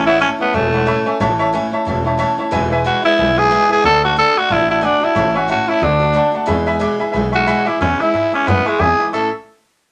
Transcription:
Already playing: A1
0.06 A3 C#4 E4 C#5 E5 F#5
0.20 A2 E3 A3 C#4 E4 C#5 E5 A5
0.39 A3 B3 C#4 E4 C#5 E5 A5, muted upright bass stroke
0.53 E1 E3 A3 C#4 E4 C#5 E5 G#5
0.72 A3 C#4 E4 C#5 E5 F#5
0.86 A2 E3 A3 C#4 E4 C#5 E5 B5
1.05 A3 C#4 E4 C#5 E5 G#5, muted upright bass stroke
1.20 A1 A2 E3 A3 C#4 E4 C#5 E5 A5
1.38 A3 C#4 E4 C#5 E5 A5
1.53 A2 E3 A3 C#4 E4 C#5 E5 G#5
1.71 A3 C#4 E4 C#5 E5 A5, muted upright bass stroke
1.85 E1 E3 A3 C#4 E4 C#5 E5 A5
2.04 A3 C#4 E4 C#5 E5 A5
2.18 A2 E3 A3 C#4 E4 C#5 E5 A5
2.38 A3 C#4 E4 C#5 E5 A5, muted upright bass stroke
2.51 E1 E2 B2 E3 G#3 B3 E4 B4 E5 G#5
2.70 E3 G#3 B3 E4 B4 E5 G#5
2.84 E2 B2 E3 G#3 B3 E4 F#4 B4 E5 G#5
3.03 E3 G#3 B3 E4 B4 E5 B5, muted upright bass stroke
3.17 B1 E3 G#3 B3 E4 B4 E5 G#5
3.36 E3 G#3 B3 E4 G#4 B4 E5 G#5
3.50 E2 B2 E3 G#3 B3 E4 B4 E5 G#5
3.70 E3 G#3 B3 E4 G#4 B4 E5 G#5, muted upright bass stroke
3.83 D2 D3 A3 D4 F#4 A4 D5 F#5 A5
4.03 A3 D4 F#4 D5 F#5 A5
4.16 D3 A3 D4 F#4 A4 D5 F#5 A5
4.36 A3 D4 F#4 D5 F#5 B5, muted upright bass stroke
4.48 A1 D3 A3 D4 E4 F#4 D5 F#5 A5
4.68 A3 D4 E4 F#4 D5 F#5 A5
4.81 D3 A3 D4 F#4 D5 F#5 G#5
5.00 A3 D4 E4 F#4 D5 F#5 A5, muted upright bass stroke
5.15 A1 A2 E3 A3 C#4 E4 C#5 E5 A5
5.34 A3 C#4 E4 F#4 C#5 E5 G#5
5.47 A2 E3 A3 C#4 E4 F#4 C#5 E5 A5
5.66 A3 C#4 E4 C#5 E5 A5, muted upright bass stroke
5.79 D2 D3 A3 D4 F#4 D5 F#5 A5
5.83 D4
5.99 A3 D4 F#4 D5 F#5 A5
6.13 D3 A3 D4 F#4 D5 F#5 A5
6.32 A3 D4 F#4 D5 F#5 A5, muted upright bass stroke
6.46 E2 B2 E3 G#3 B3 G#4 E5 G#5 B5
6.66 E3 G#3 B3 G#4 E5 G#5 B5
6.79 E2 B2 E3 G#3 B3 G#4 E5 G#5 D6
6.99 E3 G#3 B3 G#4 E5 G#5 B5, muted upright bass stroke
7.12 B1 E3 G#3 B3 G#4 E5 G#5 B5
7.32 E3 G#3 B3 F#4 G#4 E5 G#5 C#6
7.47 E2 B2 E3 G#3 B3 G#4 E5 F#5 G#5 B5
7.66 E3 G#3 B3 E4 G#4 E5 G#5 D6, muted upright bass stroke
7.80 E2 B2 E3 G#3 B3 C#4 E4 E5 G#5 B5
7.99 E3 G#3 B3 E4 E5 G#5 B5
8.14 G#2 E3 G#3 B3 E4 E5 G#5 B5
8.32 E3 G#3 B3 C#4 E4 E5 G#5 D6, muted upright bass stroke
8.46 E2 F#2 B2 E3 G#3 B3 E4 E5 G#5 B5
8.65 E3 G#3 B3 E4 E5 G#5 C#6, muted upright bass stroke
8.78 E2 E3 G#3 B3 E4 G#4 E5 G#5 B5
8.98 E3 G#3 B3 E4 E5 G#5 D6
9.13 A1 A2 E3 A3 C#4 E4 A4 E5 A5 C#6

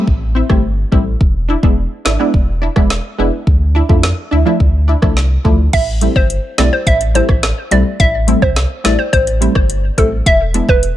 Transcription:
0.07 A1, kick
0.35 C4 E4
0.49 G1 G3 A3 C4 E4, kick, cross-stick
0.92 A1 G3 A3 C4 E4, kick
1.21 E1, kick
1.49 D4 E4
1.63 E1 G#3 B3 D4 E4, kick
2.05 G#1 D4 E4, cross-stick, snare
2.19 G#3 B3 D4 E4
2.34 E1, kick
2.62 D4 E4
2.76 E1 G#3 B3 D4 E4, kick, cross-stick
2.90 cross-stick, snare
3.18 F1 G#3 B3 D4 E4
3.47 D2, kick
3.75 D4 E4
3.89 F2 F3 A3 D4 E4, kick
4.03 cross-stick, snare
4.31 D2 D4 E4
4.45 F3 A3 D4 E4
4.60 D2, kick
4.88 D4 E4
5.02 C2 F3 A3 D4 E4, kick, cross-stick
5.17 snare
5.44 D2 F3 A3 D4 E4, kick
5.73 A1 E5, kick, closed hi-hat, crash
6.01 G3 A3 C4 E4, closed hi-hat
6.16 G1 C5, kick
6.30 closed hi-hat
6.58 B1 G3 A3 C4 E4 D5, cross-stick, snare, closed hi-hat
6.73 C5
6.87 A1 E5, kick, closed hi-hat
7.01 closed hi-hat
7.14 G3 A3 C4 E4 C5, closed hi-hat
7.29 A1, kick, cross-stick
7.43 cross-stick, snare, closed hi-hat
7.71 B1 G3 A3 C4 E4 D5, closed hi-hat
8.00 A1 E5, kick, closed hi-hat
8.27 G3 A3 C4 E4, closed hi-hat
8.42 C2 C5, kick
8.56 cross-stick, snare, closed hi-hat
8.84 A1 G3 A3 C4 E4 D5, cross-stick, snare, closed hi-hat
8.99 C5
9.13 A1 C5, kick, closed hi-hat
9.27 closed hi-hat
9.41 G3 A3 C4 E4, closed hi-hat
9.55 G1, kick, cross-stick
9.70 closed hi-hat
9.97 A1 G3 A3 C4 E4 A4, kick, closed hi-hat
10.26 E1 E5, kick, closed hi-hat
10.54 G#3 B3 D4 E4, closed hi-hat
10.69 E1 B4, kick
10.83 closed hi-hat

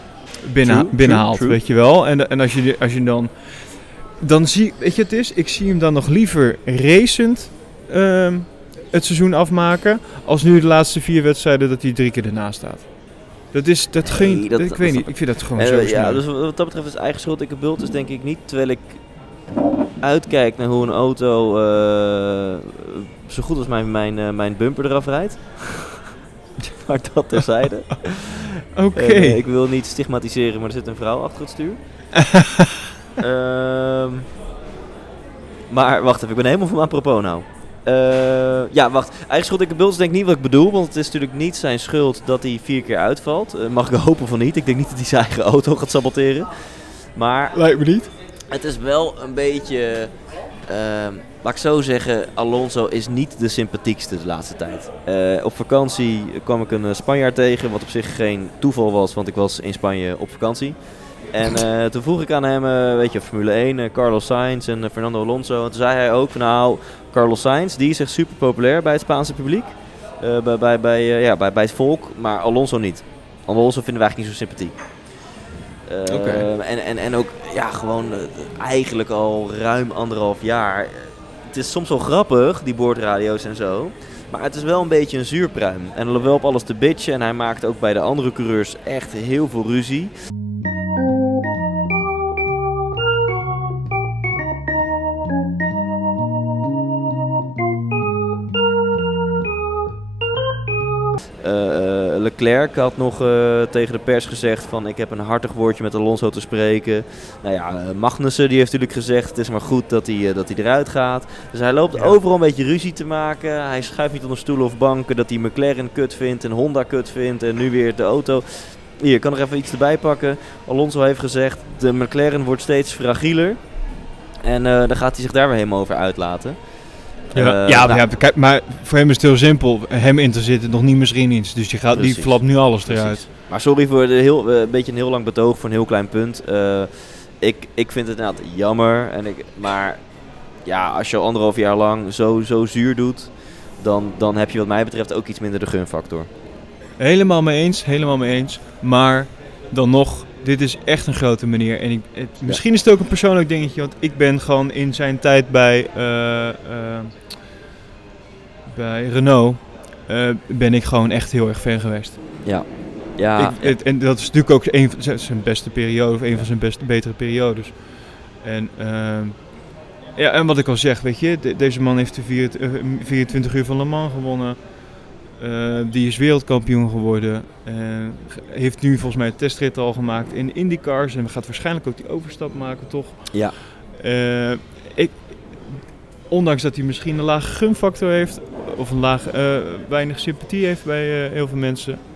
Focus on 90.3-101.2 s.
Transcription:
Already playing: G#2
90.63 F#2 D#4
90.97 C4
91.09 G#2
91.44 D#4
91.55 F2
91.90 G4
92.01 D#2
92.37 G4
92.48 C#2
92.95 A#1 A#4
93.28 F#4
93.41 C2
93.86 A#1
93.91 G4
94.24 F#4
94.34 C#2
94.39 D#4
94.68 D#4
94.80 D#2
95.25 F2
95.30 C#4
95.60 D#4
95.71 G2
96.18 A#2
96.64 C#3
97.11 C3
97.42 C3
97.56 A#2 F4
97.91 G#4
98.02 G#2
98.49 G2
98.54 A#4
98.94 F2
98.98 A#4
99.42 D#2 G#4
99.89 G#1
100.21 A#4
100.35 A#1 C5
100.68 G#4
100.81 C2
101.14 G4

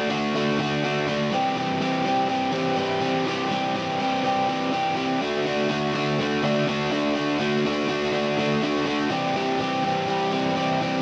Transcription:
Already playing: F#4
0.09 D3 A3 D4 F#4
0.35 D3 A3 D4 F#4
0.58 D3 A3 D4 F#4
0.84 D3 A3 D4 F#4
1.07 D3 A3 D4 F#4
1.32 E3 G3 C4 G4
1.55 E3 G3 C4 G4
1.80 E3 G3 C4 G4
2.05 E3 G3 C4 G4
2.28 E3 G3 C4 G4
2.52 E3 G3 C4 G4
2.76 E3 G3 C4 G4
3.01 E3 G3 C4 G4
3.26 E3 G3 C4 G4
3.51 E3 G3 C4 G4
3.75 E3 G3 C4 G4
4.00 E3 G3 C4 G4
4.24 E3 G3 C4 G4
4.48 E3 G3 C4 G4
4.72 E3 G3 C4 G4
4.95 E3 G3 C4 G4
5.21 D3 A3 D4 F#4
5.45 D3 A3 D4 F#4
5.68 D3 A3 D4 F#4
5.93 D3 A3 D4 F#4
6.19 D3 A3 D4 F#4
6.43 D3 A3 D4 F#4
6.67 D3 A3 D4 F#4
6.91 D3 A3 D4 F#4
7.15 D3 A3 D4 F#4
7.39 D3 A3 D4 F#4
7.65 D3 A3 D4 F#4
7.89 D3 A3 D4 F#4
8.12 D3 A3 D4 F#4
8.38 D3 A3 D4 F#4
8.62 D3 A3 D4 F#4
8.86 D3 A3 D4 F#4
9.10 E3 G3 C4 G4
9.35 E3 G3 C4 G4
9.59 E3 G3 C4 G4
9.83 E3 G3 C4 G4
10.08 E3 G3 C4 G4
10.31 E3 G3 C4 G4
10.55 E3 G3 C4 G4
10.80 E3 G3 C4 G4

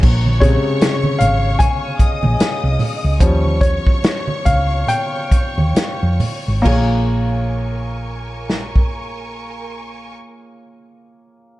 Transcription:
0.03 A#1 C#5 C#6, kick, crash
0.26 high conga
0.40 C3 C#3 G#3 C#5, kick, closed hi-hat, muted conga
0.81 snare, closed hi-hat, muted conga
1.03 high conga
1.19 G#1 F5, closed hi-hat, muted conga, low conga
1.59 G#5, kick, closed hi-hat, muted conga, low conga
1.99 D#5 D#6, muted fingered electric bass stroke, kick, closed hi-hat
2.23 A#1, high conga
2.39 snare, closed hi-hat, muted conga
2.64 C2
2.79 open hi-hat, muted conga, low conga
3.04 C#2
3.20 D#2 F3 G3 C#4 C#5 C#6, kick, closed hi-hat, muted conga
3.44 high conga
3.61 C#5, kick, closed hi-hat
3.87 kick
4.03 snare, closed hi-hat, muted conga
4.28 high conga
4.45 C#2 F5, kick, closed hi-hat, muted conga, low conga
4.87 G5, closed hi-hat, muted conga, low conga
5.32 muted fingered electric bass stroke, kick, closed hi-hat
5.58 D#2, high conga
5.75 snare, closed hi-hat, muted conga
6.03 F2
6.20 open hi-hat, muted conga, low conga
6.48 G#1
6.62 A#1 A#3 F4 A#4 G#5 C#6, kick, crash, high conga
6.66 G#4 C#5
8.50 snare
8.76 kick

